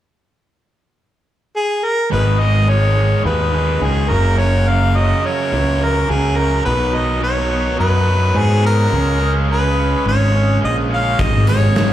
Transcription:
1.56 G#4
1.85 A#4
2.11 G#1 G#2 D#3 G#3 B3 D#4 G#4 B4
2.39 G#2 D#3 G#3 B3 D#4 G#4 D#5
2.67 G#2 D#3 G#3 B3 D#4 G#4 C#5
2.95 G#2 D#3 G#3 B3 D#4 G#4
3.25 D#2 G#2 D#3 G#3 B3 D#4 G#4 B4
3.52 G#2 D#3 G#3 B3 D#4 G#4
3.81 C#2 G#2 D#3 G#3 B3 D#4 G#4
4.08 F#1 F#2 C#3 F#3 C#4 F#4 A#4
4.37 F#2 C#3 F#3 C#4 F#4 A#4 C#5
4.67 F#2 C#3 F#3 C#4 F#4 A#4 F5
4.95 F#2 C#3 F#3 C#4 F#4 A#4 D#5
5.22 F#2 C#3 F#3 C#4 F#4 A#4 C#5
5.51 C#2 F#2 C#3 F#3 C#4 F#4 A#4
5.80 F#2 C#3 F#3 C#4 F#4 A#4
5.84 A#4
6.08 C#2 F#2 C#3 F#3 C#4 F#4 G#4 A#4
6.37 F#2 C#3 F#3 C#4 F#4 A#4
6.65 B1 B2 D#3 F#3 B3 D#4 B4
6.92 B2 D#3 F#3 B3 D#4 B4 D#5
7.21 B2 D#3 F#3 B3 D#4 B4 C#5
7.49 B2 D#3 F#3 B3 D#4 B4
7.79 F#2 B2 D#3 F#3 B3 D#4 B4
8.06 B2 D#3 F#3 B3 D#4 B4
8.34 G#2 B2 D#3 F#3 B3 D#4 B4
8.38 G#4
8.62 B2 D#3 F#3 B3 D#4 B4
8.66 A#4
8.91 C#2 C#3 G#3 C#4 F4 G#4
9.21 C#3 G#3 C#4 F4 G#4
9.49 C#3 G#3 C#4 F4 G#4 B4
9.77 C#3 G#3 C#4 F4 G#4
10.05 G#1 C#3 G#3 C#4 F4 G#4 C#5
10.33 C#3 G#3 C#4 F4 G#4
10.61 A#1 C#3 G#3 C#4 F4 G#4 D#5
10.89 C#3 G#3 C#4 F4 G#4
10.93 F5
11.18 G#1 G#2 D#3 G#3 B3 D#4 G#4 D#5, kick, closed hi-hat
11.46 G#2 D#3 G#3 B3 D#4 G#4 C#5, closed hi-hat
11.75 G#2 D#3 G#3 B3 D#4 G#4, snare, closed hi-hat

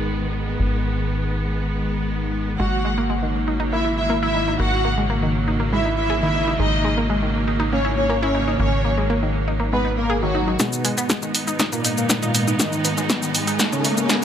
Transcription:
Already playing: G#1 G#2 D#3 G#3 B3
0.60 G#1
2.60 G#1 C#3 F#3 G#3 A#3 F#4 F#5
2.85 G#3
2.98 A#3
3.10 G#3
3.23 D#3
3.48 D#4
3.60 D#4
3.73 A#3 E4 E5
3.85 E4
3.98 E4 E5
4.10 A#3
4.23 E4 E5
4.35 D#4
4.48 D#4
4.60 G#1 A#3 F#4 F#5
4.85 A#3
4.98 G#3
5.10 A#3
5.23 D#3
5.48 D#4
5.60 A#3
5.72 G#3 E4 E5
5.85 D#4
5.97 E4 E5
6.10 G#4
6.22 D#3 E4 E5
6.35 D#4
6.48 D#4
6.60 G#1 G#3 D#4 D#5
6.85 G#3
6.98 A#3
7.10 G#3
7.23 D#3
7.48 D#4
7.60 D#4
7.72 A#3 C#4 C#5
7.85 E4
7.98 C#4 C#5
8.10 A#3
8.23 C#4 E4 C#5
8.35 D#4
8.48 D#4
8.60 G#1 A#3 C#4 C#5
8.85 A#3
8.98 G#3
9.10 A#3
9.23 D#3
9.48 D#4
9.60 A#3
9.73 G#3 B3 B4
9.85 D#4
9.98 A#3 A#4
10.10 G#4
10.22 D#3 F#3 F#4
10.35 D#4
10.48 D#4
10.60 G#2 B2 D#3 G#3 B3 D#4, kick, snare, riser, shaker
10.73 shaker
10.85 G#3, open hi-hat, shaker
10.98 B3, shaker
11.10 G#3, kick, snare, shaker
11.22 D#3, shaker
11.35 open hi-hat, shaker
11.47 D#4, shaker
11.60 D#4, kick, snare, shaker
11.72 A#2 A#3, shaker
11.85 D#4, open hi-hat, shaker
11.97 A#2 A#3, shaker
12.10 B3, kick, snare, shaker
12.22 A#2 A#3 D#4, shaker
12.35 D#4, open hi-hat, shaker
12.47 D#4, shaker
12.60 D#3 A#3 D#4, kick, snare, shaker
12.73 shaker
12.85 B3, open hi-hat, shaker
12.98 G#3, shaker
13.10 B3, kick, snare, shaker
13.22 D#3, shaker
13.35 open hi-hat, shaker
13.47 D#4, open hi-hat, shaker
13.59 A#3, kick, snare, shaker
13.72 C#3 G#3 C#4, shaker
13.85 D#4, open hi-hat, shaker
13.97 C#3 C#4, shaker
14.09 G#4, kick, snare, shaker

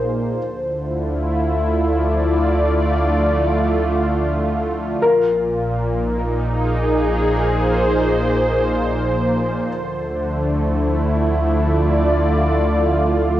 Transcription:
Already playing: A#1 A#2 F3 A#3 D#4 G#4 C5
0.35 D2 D3
0.58 E4 F4
0.64 A3
1.64 D5
5.02 A#1 A#2 A#4
5.27 A#3
5.88 D#4
6.42 G#4
7.12 C5
9.67 D2 D3
9.87 A3
10.39 E4
11.19 F4
11.29 D5

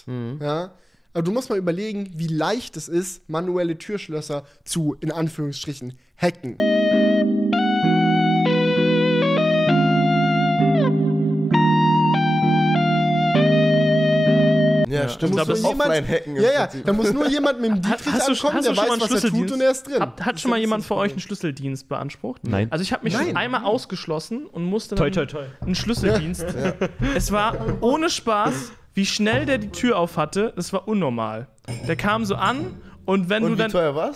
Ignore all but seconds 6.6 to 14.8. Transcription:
Already playing: G#3 A#3 C4 D#4 G4 D#5
6.91 G#3 A#3 C4 D#4 G4
7.53 F#5
7.83 E3 G#3 B3 D#4 F#4
8.46 B4
8.76 E3 G#3 B3 D#4 F#4
9.22 C#5
9.38 D#5
9.67 D#3 G#3 C4 C#4 F4 F5
10.59 D#3 G#3 C4 C#4 G4
11.51 D#3 G3 A#3 D4 F4 A#5
12.14 G5
12.42 D#3 G3 A#3 D4 F4
12.76 F5
13.34 D#3 G#3 A#3 C4 G4 D#5
14.26 D#3 G#3 A#3 C4 G4

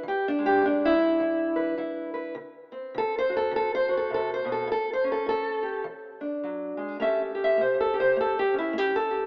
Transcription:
0.03 E3
0.08 G4
0.28 D4
0.39 G#3
0.46 G4
0.62 E3 D4
0.85 E4
0.98 D4
1.20 E3
1.56 B4
1.78 E3 E4
2.14 B4
2.35 D3
2.72 C4
2.94 D3 A4
3.18 C5
3.30 F#4
3.37 A4
3.51 D3
3.56 A4
3.75 C5
3.89 F#4
3.97 A4
4.10 C3
4.14 A4
4.34 C5
4.45 B2
4.52 A4
4.67 A2
4.72 A4
4.93 C5
5.04 C#4
5.12 A4
5.26 A2 A4
5.63 G4
5.84 E3
6.21 D4
6.44 F#3
6.77 G#3
7.00 A3 C#4 G4 A4 E5
7.35 G4
7.44 E5
7.58 A3 C5
7.80 A4
7.94 G4
8.00 C5
8.16 A3
8.21 A4
8.39 G4
8.53 C#4
8.58 E4
8.73 A3
8.78 G4
8.96 A4
9.11 G4

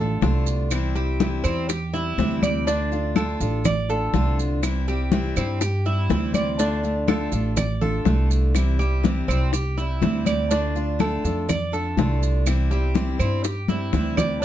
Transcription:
Already playing: A1 F4 A4
0.00 A3 D4
0.21 C2 D3 A3 D4 F4, high bongo, low bongo, high conga, maracas
0.47 high conga, maracas
0.71 C3 E3 G3 C4 E4, high bongo, high conga, claves, maracas
0.95 G3 C4 E4 G4, high conga, maracas
1.20 C3 E3 G3 C4 E4, high bongo, high conga, maracas
1.44 E2 G3 C4 E4, high bongo, high conga, claves, maracas
1.69 G4, muted steel-string acoustic guitar stroke, high bongo, high conga, maracas
1.93 G3 C4 E4, high bongo, high conga, maracas
2.18 D2 C3 E3 G3 C4 E4, high bongo, low bongo, high conga, maracas
2.43 D5, high bongo, high conga, claves, maracas
2.67 D3 A3 D4 F4, high bongo, high conga, maracas
2.91 A3 D4 F4, high conga, maracas
3.16 D3 A3 D4 F4 A4, high bongo, high conga, claves, maracas
3.40 A1 A3 D4 F4, high conga, maracas
3.65 D5, muted steel-string acoustic guitar stroke, high bongo, high conga, low conga, claves, maracas
3.89 A3 D4 F4 A4, high conga, maracas
4.13 C2 D3 A3 D4 F4, high bongo, low bongo, high conga, maracas
4.39 high conga, maracas
4.63 C3 E3 G3 C4 E4, high bongo, high conga, claves, maracas
4.88 G3 C4 E4 G4, high conga, maracas
5.12 C3 E3 G3 C4 E4, high bongo, high conga, maracas
5.36 G2 G3 C4 E4, high bongo, high conga, claves, maracas
5.61 G4, muted steel-string acoustic guitar stroke, high bongo, high conga, maracas
5.85 G3 C4 E4, high bongo, high conga, maracas
6.10 D2 C3 E3 G3 C4 E4, high bongo, low bongo, high conga, maracas
6.34 D5, high bongo, high conga, claves, maracas
6.59 D3 A3 D4 F4, high bongo, high conga, maracas
6.83 A3 D4 F4, high conga, maracas
7.08 D3 A3 D4 F4 A4, high bongo, high conga, claves, maracas
7.32 A1 A3 D4 F4, high conga, maracas
7.56 D5, muted steel-string acoustic guitar stroke, high bongo, high conga, low conga, claves, maracas
7.81 A3 D4 F4 A4, high conga, low conga, maracas
8.05 C2 D3 A3 D4 F4, high bongo, low bongo, high conga, maracas
8.31 high conga, maracas
8.55 C3 E3 G3 C4 E4, high bongo, high conga, claves, maracas
8.79 G3 C4 E4 G4, high conga, maracas
9.03 C3 E3 G3 C4 E4, high bongo, high conga, maracas
9.28 C2 G3 C4 E4, high bongo, high conga, claves, maracas
9.53 G4, muted steel-string acoustic guitar stroke, high bongo, high conga, maracas
9.77 G3 C4 E4, high bongo, high conga, maracas
10.02 D2 C3 E3 G3 C4 E4, high bongo, low bongo, high conga, maracas
10.26 D5, high bongo, high conga, claves, maracas
10.50 D3 A3 D4 F4, high bongo, high conga, maracas
10.75 A3 D4 F4, high conga, maracas
10.99 D3 A3 D4 F4 A4, high bongo, high conga, claves, maracas
11.24 F2 A3 D4 F4, high conga, maracas
11.49 D5, muted steel-string acoustic guitar stroke, high bongo, high conga, low conga, claves, maracas
11.72 A3 D4 F4 A4, high conga, maracas
11.97 C2 D3 A3 D4 F4, high bongo, low bongo, high conga, maracas
12.22 high conga, maracas
12.46 C3 E3 G3 C4 E4, high bongo, high conga, claves, maracas
12.70 G3 C4 E4 G4, high conga, maracas
12.94 C3 E3 G3 C4 E4, high bongo, high conga, maracas
13.19 G2 G3 C4 E4, high bongo, high conga, claves, maracas
13.44 G4, muted steel-string acoustic guitar stroke, high bongo, high conga, maracas
13.68 G3 C4 E4, high bongo, high conga, maracas
13.93 D2 C3 E3 G3 C4 E4, high bongo, low bongo, maracas
14.17 D5, high bongo, low conga, claves, maracas

